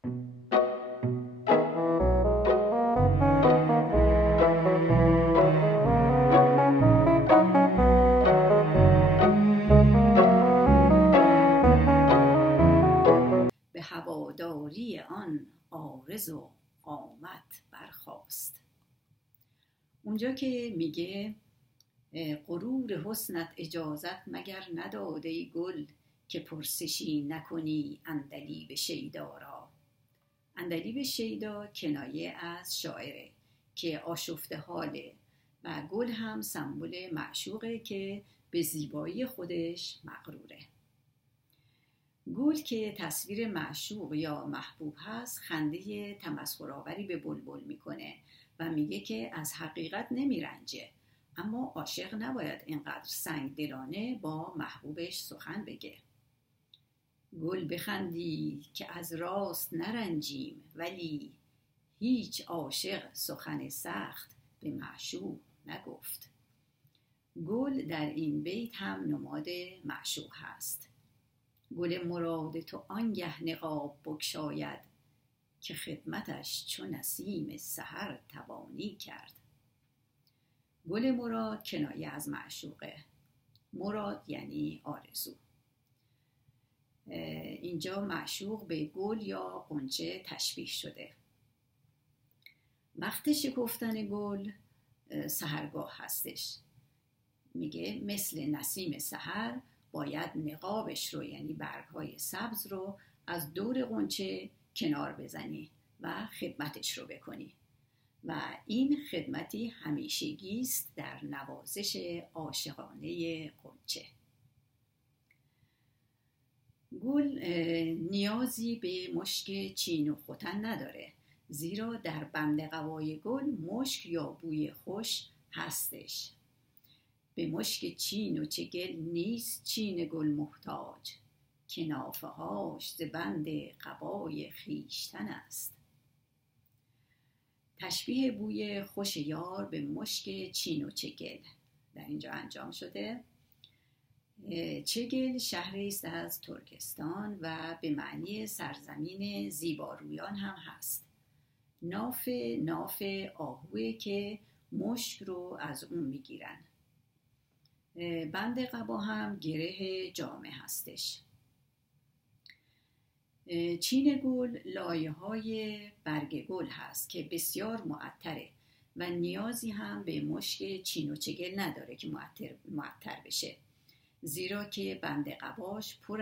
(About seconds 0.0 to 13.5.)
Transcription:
<<
  \new Staff \with { instrumentName = "Violin section" } { \time 4/4 \key b \major \tempo 4 = 125 r4 dis''4 r4 e''4 | r4 dis''4 r4 dis''4 | r4 e''4 r4 e''4 | r4 fis''4 r4 fis''4 |
r4 fis''4 r4 fis''4 | r4 e''4 r4 e''4 | r4 dis''4 r4 cis''4 | }
  \new Staff \with { instrumentName = "Violin section" } { \time 4/4 \key b \major r4 fis'4 r4 gis'4 | r4 b'4 r4 b'4 | r4 b'4 r4 b'4 | r4 cis''4 r4 cis''4 |
r4 dis''4 r4 dis''4 | r4 cis''4 r4 cis''4 | r4 b'4 r4 b'4 | }
  \new Staff \with { instrumentName = "Viola section" } { \time 4/4 \key b \major r4 b4 r4 b4 | r4 fis'4 r4 fis'4 | r4 e'4 r4 e'4 | r4 e'4 r4 e'4 |
r4 fis'4 r4 fis'4 | r4 fis'4 r4 fis'4 | r4 fis'4 r4 gis'4 | }
  \new Staff \with { instrumentName = "Bassoon" } { \time 4/4 \key b \major r2. dis8 e8 | fis8 gis4 ais8 b8 cis'8 b8 ais8 | gis4 e8 fis8 e4 fis8 gis8 | ais8 b4 cis'8 dis'8 e'8 dis'8 cis'8 |
b4 fis8 gis8 fis4 r4 | gis8 ais4 b8 cis'8 dis'8 cis'4 | b8 cis'4 dis'8 e'8 fis'8 e8 fis8 | }
  \new Staff \with { instrumentName = "Cello section" } { \clef bass \time 4/4 \key b \major b,4 r4 b,4 r4 | r2 dis2 | e2. dis4 | cis2. fis4~ |
fis4 dis2 gis4~ | gis4 fis2 e4 | dis4 cis2 b,4 | }
  \new Staff \with { instrumentName = "Double bass section" } { \clef bass \time 4/4 \key b \major r1 | b,,4 r4 fis,,4 r4 | b,,4 r4 b,,4 r4 | ais,,4 r4 ais,,4 r4 |
b,,4 r4 fis,,4 r4 | cis,4 r4 cis,4 r4 | dis,4 r4 e,4 r4 | }
>>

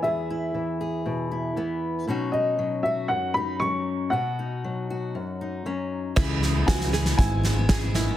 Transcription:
<<
  \new Staff \with { instrumentName = "Upright piano" } { \time 4/4 \key b \mixolydian \tempo 4 = 117 e''2.~ e''8 r8 | r8 dis''4 e''8 fis''8 b''8 cis'''4 | fis''2. r4 | r4 gis''4 gis''2 | }
  \new Staff \with { instrumentName = "Five-string banjo" } { \time 4/4 \key b \mixolydian r1 | r1 | r1 | e'4 fis'8 gis'8 e'4 gis'8 e'8 | }
  \new Staff \with { instrumentName = "Steel-string acoustic guitar" } { \time 4/4 \key b \mixolydian << { gis'8 e'4 gis'4 e'8 b4 | <fis cis' dis' fis'>8 dis'4 fis'4 dis'8 cis'4 | fis'8 dis'4 fis'4 dis'8 cis'4 | gis'8 e'2 gis'4. | } \\ { <e, e>4 e4 b,4 e4 | b,4 fis4 fis,4 fis4 | b,4 fis4 fis,4 fis4 | cis4 e4 gis,4 cis8 dis8 | } >> }
  \new Staff \with { instrumentName = "Steel-string acoustic guitar" } { \time 4/4 \key b \mixolydian r1 | r1 | r1 | <cis e gis b e'>8. <gis b e'>16 <cis e gis b e'>8 <e gis b e'>16 <gis b e'>8. <e gis b e'>16 <gis b e'>16 <cis e gis b e'>16 <gis b e'>16 <e gis b e'>16 <gis b e'>16 | }
  \new Staff \with { instrumentName = "Picked electric bass" } { \clef bass \time 4/4 \key b \mixolydian r1 | r1 | r1 | cis,4 cis,4 gis,,2 | }
  \new DrumStaff \with { instrumentName = "Drums" } \drummode { \time 4/4 r4 r4 r4 r4 | r4 r4 r4 r4 | r4 r4 r4 r4 | <cymc bd sn>8 sn8 <bd sn>16 sn16 sn16 sn16 <bd sn>8 sn8 <bd sn>8 sn8 | }
>>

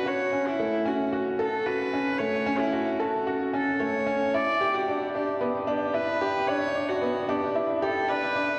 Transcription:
<<
  \new Staff \with { instrumentName = "Viola" } { \time 4/4 \key fis \phrygian \tempo 4 = 112 cis''8. e'8. fis'8 r8 a'8 b'4 | cis''8. e'8. fis'8 r8 a'8 cis''4 | d''8. fis'8. g'8 r8 g'8 b'4 | cis''8. fis'8. g'8 r8 a'8 b'4 | }
  \new Staff \with { instrumentName = "Upright piano" } { \time 4/4 \key fis \phrygian fis'8 cis'8 a8 cis'8 fis'8 a'8 fis'8 cis'8 | a8 cis'8 fis'8 a'8 fis'8 cis'8 a8 cis'8 | e'8 g'8 d'8 d'8 b8 d'8 e'8 g'8 | d'8 d'8 b8 d'8 e'8 g'8 d'8 d'8 | }
>>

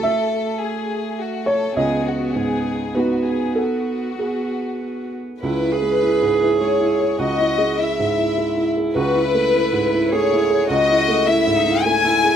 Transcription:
<<
  \new Staff \with { instrumentName = "Violin section" } { \time 3/4 \key cis \minor \tempo 4 = 102 a'4 gis'4 fis'8 a'8 | gis'8 fis'8 gis'4 fis'8 gis'8 | fis'2~ fis'8 r8 | b'2 cis''4 |
dis''4 e''4. r8 | b'2 cis''4 | dis''4 e''4 gis''4 | }
  \new Staff \with { instrumentName = "Cello" } { \time 3/4 \key cis \minor a2. | b2 b4~ | b4 b4. r8 | e'8 gis'2~ gis'8 |
fis'4 e'2 | fis'8 e'4. gis'4 | fis'4 e'8 dis'8 e'4 | }
  \new Staff \with { instrumentName = "Upright piano" } { \time 3/4 \key cis \minor << { e''2~ e''8 cis''8 | dis''2 b'4 | a'4 gis'4. r8 | r2. |
r2. | r2. | r2. | } \\ { <a e' fis'>2. | cis,4 gis,4 <b dis' fis'>4~ | <b dis' fis'>2. | \tuplet 3/2 { cis,8 e'8 gis8 e'8 gis,8 e'8 gis8 e'8 gis'8 } |
\tuplet 3/2 { cis,8 e'8 gis8 e'8 gis,8 e'8 gis8 e'8 gis'8 } | \tuplet 3/2 { cis,8 e'8 a8 e'8 gis,8 e'8 a8 e'8 gis'8 } | \tuplet 3/2 { cis,8 e'8 a8 e'8 gis,8 e'8 a8 e'8 gis'8 } | } >> }
>>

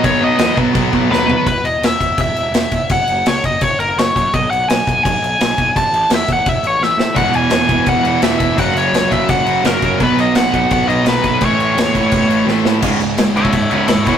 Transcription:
<<
  \new Staff \with { instrumentName = "Lead electric guitar" } { \time 4/4 \key cis \minor \tempo 4 = 169 cis''8 dis''4 r4. b'4 | b'8 dis''8 e''4 e''2 | fis''4 cis''8 dis''8 cis''8 ais'8 cis''4 | dis''8 fis''8 gis''4 gis''2 |
a''4 e''8 fis''8 e''8 cis''8 e''4 | fis''8 gis''4. fis''4 e''8 e''8 | fis''8 cis''4 e''8 fis''4 ais'4 | b'8 dis''8 fis''4 fis''8 dis''8 b'4 |
cis''2. r4 | r4. <cis'' e''>8 <cis'' e''>8 <cis'' e''>8 <e' cis''>8 <e' cis''>8 | }
  \new Staff \with { instrumentName = "Distorted electric guitar" } { \clef bass \time 4/4 \key cis \minor <b, fis b>8 <b, fis b>8 <b, fis b>8 <b, fis b>8 <b, fis b>8 <b, fis b>8 <b, fis b>8 <b, fis b>8 | r1 | r1 | r1 |
r1 | <e, b, e>2~ <e, b, e>8 <e, b, e>8 <e, b, e>4 | <fis, cis fis>2~ <fis, cis fis>8 <fis, cis fis>8 <fis, cis fis>4 | <b, fis b>2~ <b, fis b>8 <b, fis b>8 <b, fis b>4 |
<a, e a>2~ <a, e a>8 <a, e a>8 <a, e a>4 | <cis, gis, cis>8 <cis, gis,>8 <cis, gis,>8 <cis, gis, cis>8 <cis, gis,>8 <cis, gis, cis>8 <cis, gis,>8 <e, b, e>8 | }
  \new Staff \with { instrumentName = "Overdriven electric guitar" } { \clef bass \time 4/4 \key cis \minor <b, fis b>8 <b, fis b>8 <b, fis b>8 <b, fis b>8 <b, fis b>8 <b, fis b>8 <b, fis b>8 <b, fis b>8 | r1 | r1 | r1 |
r1 | <e, b, e>4. <e, b, e>4. <e, b, e>4 | <fis, cis fis>4. <fis, cis fis>4. <fis, cis fis>4 | <b, fis b>4. <b, fis b>4. <b, fis b>4 |
<a, e a>4. <a, e a>4. <a, e a>4 | <cis, gis, cis>8 <cis, gis,>8 <cis, gis,>8 <cis, gis, cis>8 <cis, gis,>8 <cis, gis, cis>8 <cis, gis,>8 <e, b, e>8 | }
  \new Staff \with { instrumentName = "Distorted electric guitar" } { \clef bass \time 4/4 \key cis \minor <b, fis b>4. <b, fis b>2 r8 | r1 | r1 | r1 |
r1 | <e, b, e>1 | <fis, cis fis>1 | <b, fis b>1 |
<a, e a>1 | <cis, gis, cis>4. <cis, gis, cis>4. <cis, gis, cis>8 <e, b, e>8 | }
  \new Staff \with { instrumentName = "Picked electric bass" } { \clef bass \time 4/4 \key cis \minor b,,8 b,,8 e,8 b,,8 b,,8 b,,8 dis,,4 | e,,8 e,,8 e,,8 e,,8 e,,8 e,,8 e,,8 eis,,8 | fis,,8 fis,,8 cis,8 fis,,8 cis,,8 fis,,8 fis,,8 fis,8 | b,,8 b,,8 b,,8 b,,8 b,,8 b,,8 b,,8 b,,8 |
a,,8 a,,8 e,8 a,,8 e,,8 a,,8 a,,8 a,8 | e,,8 e,,8 e,,8 e,,8 e,,8 e,,8 e,,8 e,,8 | fis,,8 fis,,8 cis,8 fis,,8 cis,,8 fis,,8 fis,,8 fis,8 | b,,8 b,,8 b,,8 b,,8 b,,8 b,,8 b,,8 b,,8 |
a,,8 a,,8 e,8 a,,8 e,,8 a,,8 a,,8 a,8 | cis,,8 cis,,8 cis,,8 gis,,8 cis,,8 cis,,8 dis,,8 e,,8 | }
  \new DrumStaff \with { instrumentName = "Drums" } \drummode { \time 4/4 <cymc bd>4 <cymc sn>8 bd8 <cymc bd>8 bd8 sn8 tomfh8 | <cymc bd>8 cymc8 <cymc sn>8 <cymc bd>8 <cymc bd>8 cymc8 <cymc sn>8 <cymc bd>8 | <cymc bd>8 cymc8 <cymc sn>8 <cymc bd>8 <cymc bd>8 cymc8 <cymc sn>8 <cymc bd>8 | <cymc bd>8 cymc8 <cymc sn>8 <cymc bd>8 <cymc bd>8 cymc8 <cymc sn>8 <cymc bd>8 |
<cymc bd>8 cymc8 <cymc sn>8 <cymc bd>8 <cymc bd>8 cymc8 sn8 sn8 | <cymc bd>8 cymc8 <cymc sn>8 <cymc bd>8 <cymc bd>8 cymc8 <cymc sn>8 <cymc bd>8 | <cymc bd>8 cymc8 <cymc sn>8 <cymc bd>8 <cymc bd>8 cymc8 <cymc sn>8 <cymc bd>8 | <cymc bd>8 cymc8 <cymc sn>8 <cymc bd>8 <cymc bd>8 cymc8 <cymc sn>8 <cymc bd>8 |
<cymc bd>8 cymc8 <cymc sn>8 <cymc bd>8 <cymc bd>8 cymc8 sn8 sn8 | <cymc bd>8 cymc8 <cymc sn>8 cymc16 bd16 <cymc bd>8 cymc8 <cymc sn>8 <cymc bd>8 | }
>>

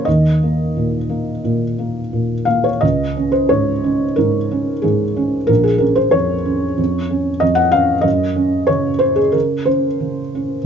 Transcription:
<<
  \new Staff \with { instrumentName = "Felt piano" } { \time 4/4 \key des \major \tempo 4 = 91 ees''2.~ ees''8 f''16 des''16 | ees''8. c''16 des''4 bes'4 aes'4 | bes'16 aes'16 bes'16 c''16 des''2 ees''16 ges''16 f''8 | ees''4 des''8 c''16 aes'16 bes'8 c''4. | }
  \new Staff \with { instrumentName = "Felt piano" } { \clef bass \time 4/4 \key des \major ees,8 bes8 bes,8 bes8 bes,8 bes8 bes,8 bes8 | des,8 des'8 aes,8 des'8 aes,8 des'8 aes,8 des'8 | bes,,8 des'8 f,8 des'8 f,8 des'8 f,8 des'8 | ges,8 des'8 des8 des'8 des8 des'8 des8 des'8 | }
>>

